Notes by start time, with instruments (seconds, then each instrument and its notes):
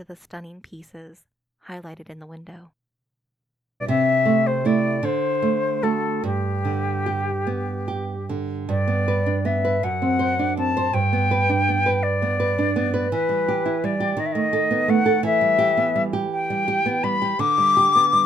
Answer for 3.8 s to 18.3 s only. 3.88 nylon-string guitar C3, flute E5
4.25 nylon-string guitar A3
4.47 flute C5
4.65 nylon-string guitar A3 E4, flute D5
5.03 nylon-string guitar D3, flute C5
5.42 nylon-string guitar A3
5.83 nylon-string guitar A3 F#4, flute A4
6.24 nylon-string guitar G2, flute G4
6.65 nylon-string guitar D3
7.06 nylon-string guitar G4
7.47 nylon-string guitar B3
7.88 nylon-string guitar G4
8.29 nylon-string guitar D3
8.69 nylon-string guitar G2, flute D5
8.88 nylon-string guitar B3
9.08 nylon-string guitar B4
9.26 nylon-string guitar D4
9.45 nylon-string guitar B3, flute E5
9.65 nylon-string guitar B4
9.83 nylon-string guitar F#2, flute F#5
10.02 nylon-string guitar C4
10.19 nylon-string guitar C5
10.39 nylon-string guitar D4
10.57 nylon-string guitar C4, flute A5
10.77 nylon-string guitar C5
10.93 nylon-string guitar G2, flute G5
11.13 nylon-string guitar B3
11.31 nylon-string guitar B4
11.49 nylon-string guitar D4
11.69 nylon-string guitar B3
11.86 nylon-string guitar B4
12.03 flute D5
12.22 nylon-string guitar B3
12.40 nylon-string guitar B4
12.58 nylon-string guitar D4
12.76 nylon-string guitar B3
12.94 nylon-string guitar B4
13.12 nylon-string guitar E3, flute B4
13.29 nylon-string guitar G3
13.48 nylon-string guitar G4
13.66 nylon-string guitar E4
13.84 nylon-string guitar G3, flute D5
14.00 nylon-string guitar G4
14.17 nylon-string guitar D#3, flute D#5
14.26 flute E5
14.32 nylon-string guitar A3, flute D#5
14.53 nylon-string guitar A4
14.71 nylon-string guitar B3
14.88 nylon-string guitar A3, flute F#5
15.06 nylon-string guitar A4
15.23 nylon-string guitar E3, flute E5
15.41 nylon-string guitar G3
15.58 nylon-string guitar G4
15.77 nylon-string guitar B3
15.96 nylon-string guitar G3
16.13 nylon-string guitar G4
16.32 flute G5
16.50 nylon-string guitar G3
16.68 nylon-string guitar G4
16.86 nylon-string guitar B3
17.04 nylon-string guitar G3, flute B5
17.22 nylon-string guitar G4
17.39 nylon-string guitar D3, flute D6
17.58 nylon-string guitar G3
17.77 nylon-string guitar G4
17.95 nylon-string guitar B3
18.13 nylon-string guitar G3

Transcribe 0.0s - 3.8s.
the stunning pieces highlighted in the window.